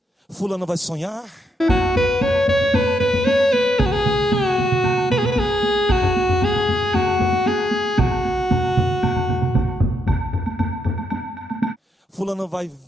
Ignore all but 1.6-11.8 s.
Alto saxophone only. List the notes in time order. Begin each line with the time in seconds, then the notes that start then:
1.70 F#4
1.97 B4
2.22 C#5
2.49 C#5
2.75 B4
3.00 B4
3.25 C#5
3.53 B4
3.79 G#4
3.86 F#4
3.92 G#4
4.33 F#4
5.11 B4
5.18 G#4
5.26 B4
5.32 B4
5.39 G#4
5.91 F#4
6.44 G#4
6.95 F#4
7.47 G#4
7.99 F#4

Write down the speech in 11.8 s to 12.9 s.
Fulano vai